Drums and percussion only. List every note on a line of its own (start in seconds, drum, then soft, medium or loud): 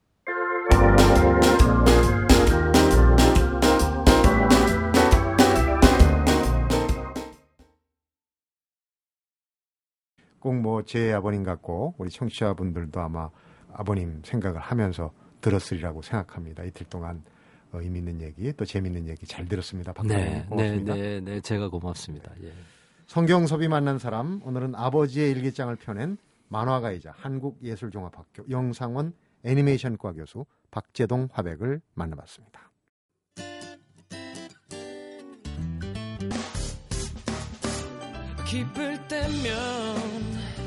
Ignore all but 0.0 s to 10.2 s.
0.72 kick loud
0.72 closed hi-hat medium
0.98 snare medium
0.98 closed hi-hat medium
1.15 closed hi-hat medium
1.42 snare medium
1.42 closed hi-hat medium
1.59 kick medium
1.59 closed hi-hat medium
1.86 snare medium
1.86 closed hi-hat medium
2.03 closed hi-hat medium
2.29 kick medium
2.29 snare loud
2.29 closed hi-hat medium
2.47 kick medium
2.47 closed hi-hat medium
2.74 snare medium
2.74 closed hi-hat medium
2.91 closed hi-hat medium
3.18 snare medium
3.18 closed hi-hat medium
3.35 kick medium
3.35 closed hi-hat medium
3.62 snare medium
3.62 closed hi-hat medium
3.79 closed hi-hat medium
4.07 kick medium
4.07 snare loud
4.07 closed hi-hat medium
4.24 kick loud
4.24 closed hi-hat medium
4.51 snare medium
4.51 closed hi-hat medium
4.67 closed hi-hat medium
4.94 snare medium
4.94 closed hi-hat medium
5.11 kick medium
5.11 closed hi-hat medium
5.38 snare loud
5.38 closed hi-hat medium
5.56 closed hi-hat medium
5.82 kick medium
5.82 snare loud
5.82 closed hi-hat medium
5.99 kick medium
5.99 closed hi-hat medium
6.27 snare loud
6.27 closed hi-hat medium
6.43 closed hi-hat medium
6.70 snare medium
6.70 closed hi-hat medium
6.89 kick medium
6.89 closed hi-hat medium
7.16 snare loud
7.16 closed hi-hat medium
7.33 closed hi-hat medium
7.59 kick medium
7.59 snare loud
7.59 closed hi-hat medium